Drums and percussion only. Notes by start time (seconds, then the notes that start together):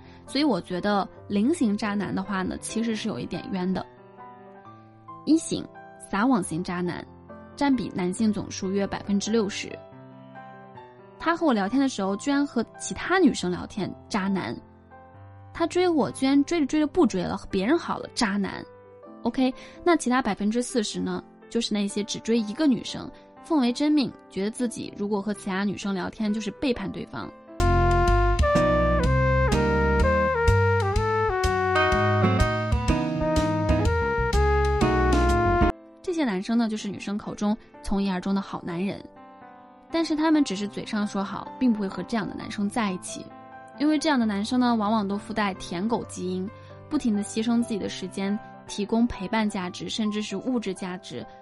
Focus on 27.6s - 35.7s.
27.91 ride
28.07 kick, ride
28.39 kick, ride
28.55 hi-hat pedal
29.03 kick, ride
29.52 kick, hi-hat pedal, ride
29.99 kick, ride
30.47 kick, hi-hat pedal, ride
30.80 ride
30.96 kick, ride
31.43 kick, hi-hat pedal, ride
31.76 ride
31.92 kick, ride
32.40 kick, hi-hat pedal, ride
32.72 kick, ride
32.88 kick, ride
33.36 kick, snare, hi-hat pedal, ride
33.69 kick, ride
33.85 kick, ride
34.33 kick, hi-hat pedal, ride
34.65 ride
34.81 kick, ride
35.12 snare, ride
35.29 hi-hat pedal
35.61 kick